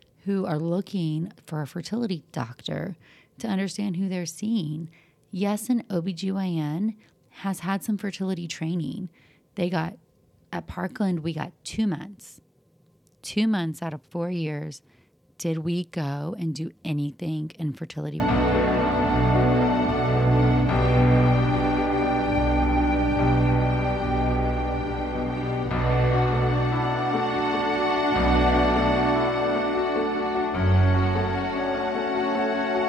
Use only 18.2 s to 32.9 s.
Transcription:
Already playing: grand piano F#2 A3 D4 F#4 A4, french horn section A3 D4, viola section D4, clarinet D4, violin section A4 F#5, flute section A5
18.27 double bass section B1, grand piano B1, cello section B2
18.55 grand piano A3
18.69 viola section D4, violin section A4 F#5
18.82 grand piano F#2
19.08 double bass section B1, cello section B2, grand piano D4
19.35 grand piano F#4
19.49 viola section D4, violin section A4 F#5
19.62 grand piano A4
19.88 double bass section B1, cello section B2, grand piano D4
20.16 grand piano A3
20.30 viola section D4, violin section A4 F#5
20.43 grand piano F#2
20.69 grand piano B1, double bass section B1, cello section B2, french horn section G3 D4, clarinet D4, viola section D4, violin section G4 G5, flute section G5
20.96 grand piano B2
21.09 viola section D4, violin section G4 G5
21.23 grand piano G3
21.50 double bass section B1, cello section B2, grand piano D4
21.77 grand piano G4
21.91 viola section D4, violin section G4 G5
22.05 grand piano D4
22.34 double bass section B1, cello section B2, grand piano G3
22.62 grand piano B2
22.75 viola section D4, violin section G4 G5
22.90 grand piano G3
23.17 double bass section B1, grand piano B1, cello section B2
23.47 grand piano B2
23.60 viola section D4, violin section G4 G5
23.75 grand piano G3
24.02 double bass section B1, cello section B2, grand piano D4
24.30 grand piano G4
24.44 viola section D4, violin section G4 G5
24.58 grand piano D4
24.85 double bass section B1, cello section B2, grand piano G3
25.15 grand piano B2
25.28 viola section D4, violin section G4 G5
25.43 grand piano G3
25.69 double bass section B1, grand piano B1, cello section B2, french horn section A3 D4, violin section B3 F#5, viola section D4, clarinet F#4, oboe D5, flute section A5
25.91 violin section D4, grand piano D4
26.12 grand piano F#4, violin section F#4
26.32 grand piano A3, violin section A4
26.52 grand piano D4, violin section F#4
26.72 violin section D4, grand piano E4
26.93 violin section B3, grand piano D4
27.13 grand piano A3, violin section D4
27.34 grand piano F#4, violin section F#4
27.54 grand piano A3, violin section A4
27.74 grand piano D4, violin section F#4
27.95 violin section D4, grand piano F#4
28.14 double bass section B1, grand piano B1, cello section B2, violin section B3
28.35 grand piano D4, violin section D4
28.56 grand piano F#4, violin section F#4
28.76 grand piano A3, violin section A4
28.95 grand piano D4, violin section F#4
29.15 violin section D4, grand piano E4
29.35 violin section B3, grand piano D4
29.55 grand piano A3, violin section D4
29.75 grand piano F#4, violin section F#4
29.96 grand piano A3, violin section A4
30.16 grand piano D4, violin section F#4
30.35 violin section D4, grand piano F#4
30.54 double bass section F#1, grand piano F#2, cello section F#2, french horn section A3 C#4, violin section A3 F#5, viola section C#4, clarinet F#4, oboe C#5, flute section A5
30.74 grand piano C#4, violin section C#4
30.94 grand piano F#4, violin section F#4
31.15 grand piano A3, violin section A4
31.34 grand piano C#4, violin section F#4
31.54 violin section C#4, grand piano D4
31.73 violin section A3, grand piano C#4
31.94 grand piano A3, violin section C#4
32.13 violin section F#4, grand piano F#4
32.34 grand piano A3, violin section A4
32.52 grand piano C#4, violin section F#4
32.73 violin section C#4, grand piano F#4

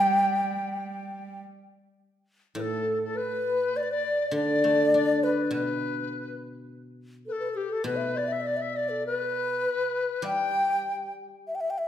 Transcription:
Already playing: cello G3, xiao G5, dizi G5
2.55 guzheng A2, xiao A4, dizi B4
2.61 dizi A4
3.04 dizi A4
3.15 xiao B4, dizi B4
3.76 xiao D5, dizi D5
3.83 xiao B4
3.92 xiao D5, dizi D5
4.31 guzheng D3, dizi D5, xiao D5
4.64 guzheng A3
4.94 guzheng D4, dizi D5
5.23 dizi B4, xiao B4
5.51 guzheng B2, dizi B4, xiao B4
7.26 xiao A4, dizi B4
7.32 dizi A4
7.40 xiao B4
7.51 xiao G4 A4
7.57 dizi G4
7.69 xiao A4, dizi A4
7.84 guzheng B2, xiao B4, dizi B4
7.96 xiao E5
8.12 xiao D5
8.17 dizi D5
8.28 xiao E5, dizi E5
8.41 xiao D5
8.46 dizi D5
8.57 xiao E5
8.61 dizi E5
8.75 xiao D5, dizi D5
8.89 xiao A4
9.06 dizi B4, xiao B4
10.22 guzheng G3, dizi G5
10.27 xiao G5
11.47 xiao E5
11.55 xiao G5
11.61 xiao E5
11.70 xiao G5
11.78 xiao E5

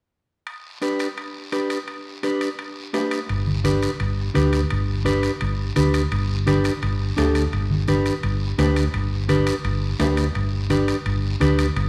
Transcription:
0.47 high timbale, long guiro
0.82 clean electric guitar D4 G4 B4, high timbale, short guiro
0.99 high timbale, short guiro
1.17 high timbale, long guiro
1.52 clean electric guitar D4 G4 B4, high timbale, short guiro
1.70 high timbale, short guiro
1.88 high timbale, long guiro
2.23 clean electric guitar D4 G4 B4, high timbale, short guiro
2.41 high timbale, short guiro
2.59 high timbale, long guiro
2.93 clean electric guitar D4 G4 B4, high timbale, low timbale, short guiro
3.11 high timbale, short guiro
3.29 fingered electric bass G1, high timbale, long guiro
3.47 high conga
3.64 clean electric guitar D4 G4 B4, high conga, high timbale, short guiro
3.82 high timbale, short guiro
4.00 fingered electric bass G1, high timbale, long guiro
4.34 fingered electric bass D2, clean electric guitar D4 G4 B4, high conga, high timbale, short guiro
4.53 high timbale, short guiro
4.70 fingered electric bass G1, high timbale, long guiro
5.05 clean electric guitar D4 G4 B4, high conga, high timbale, short guiro
5.23 high timbale, short guiro
5.41 fingered electric bass G1, high timbale, long guiro
5.76 fingered electric bass D2, clean electric guitar D4 G4 B4, high conga, high timbale, short guiro
5.94 high timbale, short guiro
6.12 fingered electric bass G1, high timbale, long guiro
6.47 clean electric guitar D4 G4 B4, high conga, high timbale, short guiro
6.64 high timbale, short guiro
6.82 fingered electric bass G1, high timbale, long guiro
7.17 fingered electric bass D2, clean electric guitar D4 G4 A4, high conga, high timbale, low timbale, short guiro
7.35 high timbale, short guiro
7.53 fingered electric bass G1, high timbale, long guiro
7.71 high conga
7.88 clean electric guitar D4 G4 B4, high conga, high timbale, short guiro
8.06 high timbale, short guiro
8.23 fingered electric bass G1, high timbale, long guiro
8.58 fingered electric bass D2, clean electric guitar D4 G4 B4, high conga, high timbale, low timbale, short guiro
8.76 high timbale, short guiro
8.94 fingered electric bass G1, high timbale, long guiro
9.29 clean electric guitar D4 G4 B4, high conga, high timbale, short guiro
9.47 high timbale, short guiro
9.65 fingered electric bass G1, high timbale, long guiro
9.99 fingered electric bass D2, clean electric guitar D4 G4 B4, high conga, high timbale, low timbale, short guiro
10.17 high timbale, short guiro
10.35 fingered electric bass G1, high timbale, long guiro
10.70 clean electric guitar D4 G4 B4, high conga, high timbale, short guiro
10.88 high timbale, short guiro
11.06 fingered electric bass G1, high timbale, long guiro
11.40 fingered electric bass D2, clean electric guitar D4 G4 B4, high conga, high timbale, short guiro
11.59 high timbale, short guiro
11.76 fingered electric bass G1, high timbale, long guiro

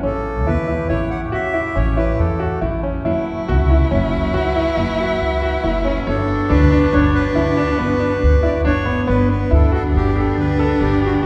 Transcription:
0.03 upright bass A1, woodwind section C#3 A3 G4, grand piano C#4, accordion A4
0.47 upright bass E2, grand piano E4, accordion B4
0.68 grand piano E4
0.88 upright bass A1, grand piano E4, accordion C#5
1.11 accordion F#5
1.32 upright bass E2, grand piano F#4, accordion E5
1.54 grand piano E4
1.75 upright bass A1, grand piano C#4, accordion C#5
1.97 grand piano E4, accordion B4
2.19 upright bass E2, accordion A4
2.40 grand piano F#4
2.61 upright bass A1, grand piano E4
2.83 grand piano C#4
3.05 upright bass F#1, woodwind section E3 F#4, grand piano E4, cello E4
3.48 upright bass C#2, grand piano F#4
3.70 grand piano E4
3.91 upright bass F#1, grand piano C#4
4.34 upright bass C#2, grand piano F#4
4.56 grand piano E4
4.77 upright bass F#1, grand piano E4
5.00 grand piano F#4
5.21 upright bass C#2
5.42 grand piano F#4
5.64 upright bass F#1, grand piano E4
5.85 grand piano C#4
6.07 upright bass G1, woodwind section B3 F#4 G4, cello D4, accordion A4, grand piano C#5
6.50 upright bass D2, grand piano D4, accordion B4
6.71 grand piano D4
6.92 upright bass G1, grand piano D4, accordion C#5
7.15 accordion B4
7.35 upright bass D2, grand piano E4
7.57 grand piano D4
7.78 upright bass G1, grand piano B3
7.99 grand piano D4
8.23 upright bass D2
8.43 grand piano E4, accordion D5
8.65 upright bass G1, grand piano D4, accordion C#5
8.86 grand piano B3
9.07 upright bass G1, woodwind section G3 B3 B4, grand piano B3, cello D4, accordion B4
9.29 grand piano B3, accordion B4
9.51 upright bass D2, grand piano E4, accordion A4
9.72 grand piano F#4, accordion A4
9.95 upright bass G1, accordion G4
10.16 grand piano G4, accordion A4
10.38 upright bass D2, accordion B4
10.59 grand piano A4
10.81 upright bass G1, accordion G4
11.02 accordion F#4, grand piano G4

